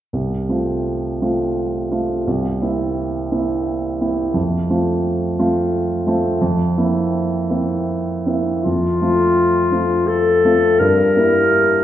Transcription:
0.13 grand piano C2
0.49 grand piano A3 C4 F4
1.22 grand piano A3 C4 F4
1.91 grand piano A3 C4 F4
2.27 grand piano C2
2.62 grand piano A#3 C4 E4
3.32 grand piano A#3 C4 E4
4.01 grand piano A#3 C4 E4
4.34 grand piano F2
4.70 grand piano A3 C4 F4
5.39 grand piano A3 C4 F4
6.07 grand piano A3 C4 F4
6.41 grand piano F2
6.78 grand piano A#3 C4 E4
7.50 grand piano A#3 C4 E4
8.26 grand piano A#3 C4 E4
8.62 grand piano F2, clarinet F4
9.02 grand piano A3 C4 F4
9.72 grand piano A3 C4 F4
10.07 clarinet A4
10.45 grand piano A3 C4 F4
10.79 grand piano G2, clarinet A#4
11.16 grand piano G3 A#3 E4

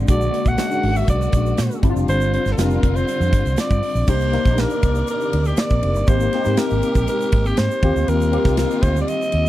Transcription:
Already playing: string section D3 G#3, tine electric piano G#3 C4 D4
0.07 fingered electric bass A#1, tine electric piano G#3 A#3 D4 F#4, string section A#3 F#4, alto saxophone D5, kick, closed hi-hat, shaker
0.21 shaker
0.34 closed hi-hat
0.46 fingered electric bass A#1, alto saxophone F#5, kick, shaker
0.57 tine electric piano G#3 C#4 D4 F#4, snare, closed hi-hat, shaker
0.71 shaker
0.83 fingered electric bass G#1, open hi-hat
0.96 alto saxophone E5, shaker
1.08 fingered electric bass B1, alto saxophone D5, kick, closed hi-hat, shaker
1.22 shaker
1.32 fingered electric bass A#1, kick, closed hi-hat, shaker
1.46 shaker
1.57 fingered electric bass A#2, snare, closed hi-hat, shaker
1.71 shaker
1.82 fingered electric bass G1, string section D3 G3 C4 F4, tine electric piano G3 C4 D4 E4, kick, closed hi-hat
1.90 tine electric piano F4
1.96 fingered electric bass F1, shaker
2.08 fingered electric bass G1, alto saxophone C5, closed hi-hat, shaker
2.21 shaker
2.34 alto saxophone C5, closed hi-hat
2.46 fingered electric bass G1, snare, shaker
2.52 alto saxophone A4
2.57 fingered electric bass F1, tine electric piano G3 C4 D4 F4, alto saxophone A#4, snare, closed hi-hat, shaker
2.70 shaker
2.83 fingered electric bass F1, kick, closed hi-hat
2.96 alto saxophone C5, shaker
3.08 closed hi-hat, shaker
3.20 fingered electric bass F2, shaker
3.33 fingered electric bass G1, kick, closed hi-hat, shaker
3.46 fingered electric bass C2, shaker
3.57 alto saxophone D5, snare, closed hi-hat, shaker
3.70 fingered electric bass G2, kick, shaker
3.83 open hi-hat
3.95 fingered electric bass A#1, shaker
4.07 fingered electric bass C2, string section C3 D#3 A#3 D5, tine electric piano A#3 D4 D#4 G4, alto saxophone C5, kick, crash, shaker
4.20 shaker
4.32 tine electric piano A#3 D4 D#4 A#4, snare, ride
4.45 fingered electric bass A#1, kick, snare, shaker
4.58 alto saxophone A#4, snare, ride, shaker
4.70 shaker
4.83 fingered electric bass C2, kick, ride, shaker
4.95 shaker
5.07 alto saxophone A#4, ride, shaker
5.21 shaker
5.33 fingered electric bass D2, ride
5.45 alto saxophone G4, shaker
5.57 alto saxophone D5, snare, ride, shaker
5.70 fingered electric bass A#1, kick, shaker
5.83 fingered electric bass F1, ride
5.95 fingered electric bass G1, shaker
6.07 fingered electric bass G#1, string section G#3 G4, tine electric piano A#3 C4 D#4 G4, alto saxophone C5, kick, ride, shaker
6.20 shaker
6.33 tine electric piano A#3 C4 D#4 G4, snare, ride
6.45 fingered electric bass G#2, snare, shaker
6.57 alto saxophone A#4, snare, ride, shaker
6.70 fingered electric bass G#1, shaker
6.82 ride, shaker
6.95 fingered electric bass A#1, kick, shaker
7.08 alto saxophone A#4, ride, shaker
7.21 shaker
7.32 fingered electric bass G#1, kick, ride
7.45 alto saxophone G4, shaker
7.57 fingered electric bass G#2, alto saxophone C5, snare, ride, shaker
7.71 shaker
7.83 fingered electric bass D#2, string section D#3 G3 C4 F4, tine electric piano A#3 C4 F4 G4, kick, ride
7.96 fingered electric bass D2, shaker
8.08 fingered electric bass D#2, alto saxophone A#4, ride, shaker
8.21 shaker
8.32 tine electric piano A#3 C4 F4 G4, ride
8.45 fingered electric bass C2, kick, snare, shaker
8.57 alto saxophone A#4, snare, ride, shaker
8.71 shaker
8.82 fingered electric bass D2, alto saxophone C5, kick, ride, shaker
8.96 shaker
9.01 alto saxophone D5
9.08 alto saxophone D#5, ride, shaker
9.22 shaker
9.32 fingered electric bass D#2, ride

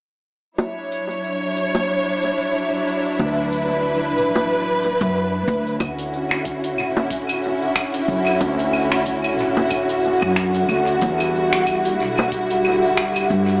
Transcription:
0.58 string section F#3 D4 E4 C#5, high bongo, cabasa
0.92 cabasa
1.10 cabasa
1.24 cabasa
1.57 cabasa
1.75 high bongo, cabasa
1.89 cabasa
2.22 cabasa
2.40 cabasa
2.54 cabasa
2.87 cabasa
3.06 cabasa
3.19 upright bass D2, string section B4, high bongo, cabasa
3.52 cabasa
3.71 cabasa
3.85 cabasa
4.17 upright bass A1, cabasa
4.35 high bongo, cabasa
4.51 cabasa
4.83 cabasa
5.01 upright bass F#2, cabasa
5.16 cabasa
5.48 upright bass D2, cabasa
5.67 cabasa
5.80 upright bass D2, string section D3 C#4 E4 F#4, kick, open hi-hat, high bongo, cabasa, claves
5.99 open hi-hat
6.13 cabasa
6.31 finger snap, cabasa, claves
6.45 kick, open hi-hat, cabasa
6.64 open hi-hat
6.78 upright bass A1, cabasa, claves
6.97 high bongo, cabasa
7.10 kick, open hi-hat, cabasa
7.29 open hi-hat, claves
7.44 cabasa
7.62 cabasa
7.76 finger snap, kick, open hi-hat, cabasa, claves
7.94 open hi-hat
8.08 upright bass F#2, cabasa
8.26 open hi-hat, cabasa, claves
8.41 upright bass D2, kick, open hi-hat, high bongo, cabasa
8.59 open hi-hat
8.73 cabasa, claves
8.92 finger snap, cabasa
9.06 kick, open hi-hat, cabasa
9.24 open hi-hat, claves
9.39 upright bass A1, cabasa
9.57 high bongo, cabasa
9.71 kick, open hi-hat, cabasa, claves
9.89 open hi-hat
10.04 cabasa
10.22 upright bass F#2, cabasa, claves
10.36 finger snap, kick, open hi-hat, cabasa
10.55 open hi-hat
10.69 upright bass D2, cabasa, claves
10.87 open hi-hat, cabasa
11.01 upright bass E2, string section G3 E4, kick, open hi-hat, high bongo, cabasa
11.20 open hi-hat, claves
11.35 cabasa
11.53 finger snap, cabasa
11.67 kick, open hi-hat, cabasa, claves
11.85 open hi-hat
11.99 upright bass B1, cabasa
12.18 high bongo, cabasa, claves
12.32 kick, open hi-hat, cabasa
12.51 open hi-hat
12.65 cabasa, claves
12.84 cabasa
12.97 finger snap, kick, open hi-hat, cabasa
13.16 open hi-hat, claves
13.30 upright bass G2, cabasa
13.49 open hi-hat, cabasa

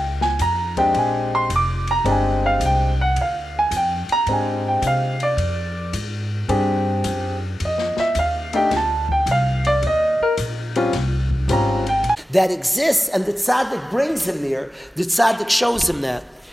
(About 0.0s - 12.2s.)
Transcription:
Already playing: upright bass C#2, grand piano G5
0.21 grand piano G#5, snare
0.39 upright bass F2, grand piano A#5, hi-hat pedal, ride
0.77 grand piano G#3 C4 D4 G4 G5, kick, ride
0.94 upright bass A#1, ride
0.99 grand piano G#5
1.35 grand piano C6
1.50 upright bass F1, hi-hat pedal, ride
1.56 grand piano D6
1.87 grand piano A#5, ride
2.04 upright bass G1, grand piano G#3 C4 D4 G4, ride
2.11 grand piano G#5
2.46 grand piano F5
2.60 upright bass C2, hi-hat pedal, ride
2.66 grand piano G5
3.01 grand piano F#5
3.16 upright bass D2, ride
3.21 grand piano F5
3.59 grand piano G#5
3.71 upright bass F2, hi-hat pedal, ride
3.76 grand piano G5
4.08 muted upright bass stroke, ride
4.12 grand piano A#5
4.26 upright bass G#2, grand piano G#3 C4 D4 G4, ride
4.33 grand piano G#5
4.68 grand piano G5
4.82 upright bass C3, hi-hat pedal, ride
4.87 grand piano F5
5.20 grand piano D5, ride
5.37 upright bass F2, ride
5.93 upright bass G#2, hi-hat pedal, ride
6.48 upright bass G2, grand piano C4 D4 G4 G#4, ride
7.04 upright bass F#2, hi-hat pedal, ride
7.60 upright bass F2, ride
7.65 grand piano D#5
7.78 snare
7.97 grand piano E5, muted upright bass stroke, snare
8.15 upright bass D#2, grand piano F5, hi-hat pedal, ride
8.53 grand piano A3 D4 D#4 G4 G5, ride
8.71 upright bass D2, snare, ride
8.76 grand piano A5
9.09 grand piano G5, kick
9.26 upright bass C2, hi-hat pedal, ride
9.31 grand piano F5
9.65 grand piano D5, ride
9.82 upright bass D#2, ride
9.87 grand piano D#5
10.20 grand piano A#4, muted upright bass stroke
10.37 upright bass A#1, hi-hat pedal, ride
10.76 grand piano G3 C4 C#4 F4, ride
10.93 upright bass C2, snare, ride
11.31 kick
11.48 upright bass G#1, grand piano G3 C4 C#4 F4, hi-hat pedal, ride
11.53 grand piano A#5
11.87 grand piano G5, ride
12.03 upright bass A#1, ride
12.09 grand piano G#5

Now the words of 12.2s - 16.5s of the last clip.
that exists, and the tzaddik brings him there. The tzaddik shows him that.